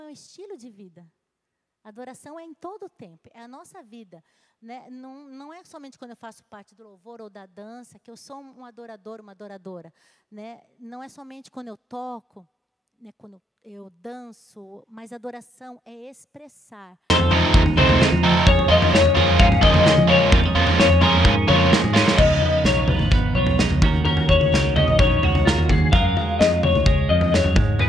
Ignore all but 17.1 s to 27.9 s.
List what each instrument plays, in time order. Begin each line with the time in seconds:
Already playing: clean electric guitar F2 F3 D#4 A4
17.10 fingered electric bass F2, clean electric guitar C5
17.20 floor tom
17.31 overdriven electric guitar F3 A3 C4 D#4, clean electric guitar D#4, floor tom
17.54 fingered electric bass D#2, kick, floor tom
17.66 floor tom
17.77 fingered electric bass C2, overdriven electric guitar F3 A3 C4 D#4, clean electric guitar C4 C5, mid tom
17.89 floor tom, mid tom
18.01 clean electric guitar D#4, snare, mid tom
18.12 fingered electric bass F3, floor tom, mid tom
18.24 clean electric guitar F2 A4, overdriven electric guitar F3 A3 C4 D#4
18.47 fingered electric bass F2, clean electric guitar F2 G#4 C#5, kick, floor tom
18.59 floor tom
18.69 fingered electric bass F2, overdriven electric guitar F3 A#3 C#4 F4, clean electric guitar F3 D#5
18.82 floor tom
18.93 fingered electric bass F2, clean electric guitar C#4 C#5, snare
19.05 floor tom
19.15 overdriven electric guitar F3 A#3 C#4 F4, clean electric guitar G#4, floor tom
19.39 fingered electric bass G#2, clean electric guitar C#4 F5, kick, floor tom
19.52 floor tom
19.62 fingered electric bass F2, overdriven electric guitar F3 A#3 C#4 F4, clean electric guitar D#5, kick, mid tom
19.74 floor tom, mid tom
19.86 clean electric guitar G#3, snare, mid tom
19.98 fingered electric bass F3, floor tom, mid tom
20.08 overdriven electric guitar F3 A#3 C#4 F4, clean electric guitar C#4 C#5
20.32 fingered electric bass F2, clean electric guitar F2 F4 A#4, kick, floor tom
20.44 clean electric guitar G#4, floor tom
20.55 fingered electric bass F2, overdriven electric guitar F3 A#3 C#4 F4, clean electric guitar F3
20.67 floor tom
20.79 fingered electric bass F2, clean electric guitar C#4 C#5, snare
20.90 floor tom
21.01 overdriven electric guitar F3 A#3 C#4 F4, clean electric guitar G#4 A#4, floor tom
21.25 fingered electric bass G#2, clean electric guitar C#4, kick
21.48 fingered electric bass F2, overdriven electric guitar F3 A#3 C#4 F4, clean electric guitar C#5, mid tom
21.73 clean electric guitar G#3, snare
21.84 fingered electric bass G#2, mid tom
21.93 overdriven electric guitar F3 A#3 C#4 F4, clean electric guitar C#4, snare
22.08 snare
22.18 fingered electric bass C#2, clean electric guitar C#3 F3 B3 D#4 D#5, kick, floor tom, crash
22.22 clean electric guitar F4
22.42 clean electric guitar B3, floor tom
22.64 fingered electric bass B1, clean electric guitar D#4 C#5, snare
22.88 clean electric guitar F3 B4, floor tom, mid tom
22.99 fingered electric bass G#1, mid tom
23.11 clean electric guitar B3, kick, floor tom
23.35 fingered electric bass B1, clean electric guitar F3 C#5
23.47 floor tom
23.59 clean electric guitar D#4, snare
23.70 fingered electric bass C#2, floor tom
23.82 fingered electric bass D#2, clean electric guitar D#2 D#3 C#4 F#4 A#4, kick, floor tom, mid tom
24.05 clean electric guitar C#4 A#4, floor tom
24.17 floor tom
24.29 clean electric guitar F#4 C#5, kick, floor tom
24.41 mid tom
24.53 fingered electric bass C#2, clean electric guitar D#3, snare
24.76 clean electric guitar C#4 D#5, floor tom, mid tom
24.88 fingered electric bass A#1, mid tom
24.99 clean electric guitar D#3 C#5, kick, floor tom
25.23 fingered electric bass C#2, clean electric guitar F#4, floor tom
25.35 floor tom
25.45 clean electric guitar F4 A#4, snare
25.57 fingered electric bass D#2, floor tom
25.69 clean electric guitar D#2 G#4, kick, floor tom, mid tom
25.92 fingered electric bass F#2, clean electric guitar F#3 G#3 F4 A#4 F5, kick, floor tom
26.17 clean electric guitar G#3, floor tom
26.39 fingered electric bass F2, clean electric guitar F4 D#5, snare
26.63 clean electric guitar C#5, floor tom, mid tom
26.75 fingered electric bass C#2, mid tom
26.86 clean electric guitar G#3, kick, floor tom
27.09 clean electric guitar F2 D#5, fingered electric bass F2
27.21 floor tom
27.32 clean electric guitar F#2 C#5, snare
27.44 fingered electric bass F#2, floor tom
27.56 clean electric guitar G#2, fingered electric bass G#2, kick, floor tom, mid tom
27.79 clean electric guitar G#3 B4, floor tom